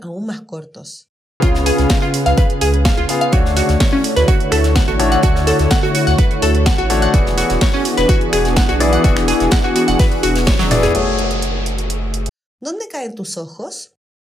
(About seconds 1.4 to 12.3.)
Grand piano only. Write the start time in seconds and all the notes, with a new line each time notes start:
1.42 C#3 B3 F4 C#5
3.09 B3 F4 G#4 F5
3.33 D3 A3 D4 F#4 C#5
4.99 D3 A3 D4 F#4 C#5
5.23 D3 A3 D4 F#4 C#5
6.90 A3 D4 F#4 C#5
7.14 E3 B3 E4 G#4 D5
8.80 E3 B3 E4 G#4 D5
9.04 E3 B3
10.71 B3 E4 G#4 D5
10.95 A3 F#4 G#4 C#5